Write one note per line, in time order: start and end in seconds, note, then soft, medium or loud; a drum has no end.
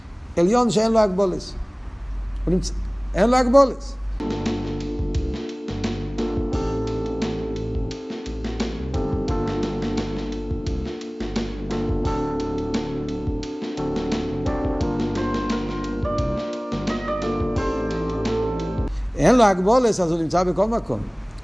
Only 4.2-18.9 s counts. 4.20 5.12 G1 medium
4.20 6.14 A#3 medium
4.20 6.15 D4 medium
4.20 6.15 F4 medium
4.20 6.16 A4 medium
4.31 snare soft
4.46 snare loud
4.46 ride medium
4.65 snare soft
4.80 ride medium
4.99 kick medium
5.15 5.32 C2 loud
5.15 kick loud
5.15 ride medium
5.34 snare soft
5.49 ride medium
5.68 6.51 G1 loud
5.68 snare soft
5.84 snare loud
5.84 ride medium
6.18 6.49 A#3 medium
6.18 6.49 D4 medium
6.18 6.49 F4 medium
6.18 6.50 A4 medium
6.18 snare soft
6.18 ride medium
6.37 kick medium
6.52 7.88 A1 loud
6.52 8.90 C4 medium
6.52 8.91 D#4 medium
6.52 8.91 G4 medium
6.52 8.92 A4 medium
6.52 kick loud
6.52 open hi-hat medium
6.87 ride medium
7.06 ride soft
7.22 snare loud
7.22 ride medium
7.56 ride medium
7.75 kick medium
7.91 ride medium
8.10 snare soft
8.26 8.75 A1 medium
8.26 ride medium
8.44 snare soft
8.60 snare loud
8.60 ride medium
8.79 8.93 C2 medium
8.94 9.25 G1 loud
8.94 9.25 C4 medium
8.94 9.25 D#4 medium
8.94 9.25 G4 medium
8.94 9.26 A4 medium
8.94 kick medium
8.94 ride medium
9.13 kick medium
9.27 10.64 G1 loud
9.27 11.66 A#3 medium
9.27 11.66 D4 medium
9.27 11.67 F4 medium
9.27 11.67 A4 medium
9.27 kick loud
9.27 ride medium
9.48 snare medium
9.63 snare medium
9.63 ride medium
9.82 snare medium
9.98 snare loud
9.98 ride medium
10.17 snare soft
10.32 ride medium
10.51 kick medium
10.67 10.83 C2 loud
10.67 kick loud
10.67 ride medium
10.86 snare soft
11.01 ride medium
11.20 12.02 G1 loud
11.20 snare soft
11.36 snare loud
11.36 ride medium
11.70 12.01 A#3 medium
11.70 12.01 D4 medium
11.70 12.01 F4 medium
11.70 12.02 A4 medium
11.70 snare soft
11.70 ride medium
11.89 kick medium
12.03 13.40 D1 loud
12.03 13.73 C4 medium
12.03 13.74 D4 medium
12.03 13.74 F#4 medium
12.03 13.75 A4 medium
12.03 kick loud
12.03 open hi-hat medium
12.40 ride medium
12.58 ride soft
12.74 snare loud
12.74 ride medium
13.08 ride medium
13.27 kick medium
13.43 ride medium
13.62 snare soft
13.77 14.27 D1 medium
13.77 14.42 C4 medium
13.77 14.43 D4 medium
13.77 14.43 F#4 medium
13.77 14.43 A4 medium
13.77 ride medium
13.96 snare soft
14.12 snare loud
14.12 ride medium
14.31 14.44 F#1 medium
14.46 14.77 C2 medium
14.46 14.77 C4 medium
14.46 14.77 D4 medium
14.46 14.77 F#4 medium
14.46 14.77 D5 loud
14.46 kick loud
14.46 ride medium
14.65 kick medium
14.80 16.16 G1 loud
14.80 17.18 A#3 medium
14.80 17.19 D4 medium
14.80 17.19 F4 medium
14.80 17.19 A#4 medium
14.80 kick loud
14.80 ride medium
15.00 snare soft
15.15 17.57 C5 medium
15.15 snare medium
15.15 ride medium
15.34 snare medium
15.50 18.33 A#4 medium
15.50 snare loud
15.50 ride medium
15.69 snare soft
15.84 ride medium
16.03 16.96 D5 loud
16.03 kick medium
16.18 16.35 C2 medium
16.18 kick loud
16.18 ride medium
16.37 snare soft
16.53 ride medium
16.72 17.54 G1 loud
16.72 snare soft
16.87 17.14 D#5 loud
16.87 snare loud
16.87 ride medium
17.08 18.88 D5 loud
17.22 17.53 A#3 medium
17.22 17.53 D4 medium
17.22 17.53 F4 medium
17.22 17.54 A4 medium
17.22 snare soft
17.22 ride medium
17.40 kick medium
17.56 18.88 A1 loud
17.56 18.88 C4 medium
17.56 18.88 D#4 medium
17.56 18.88 G4 medium
17.56 18.88 A4 medium
17.56 18.88 C5 loud
17.56 kick loud
17.56 open hi-hat medium
17.91 ride medium
18.09 ride soft
18.25 18.88 A4 medium
18.25 snare loud
18.25 ride medium
18.59 ride medium
18.78 kick loud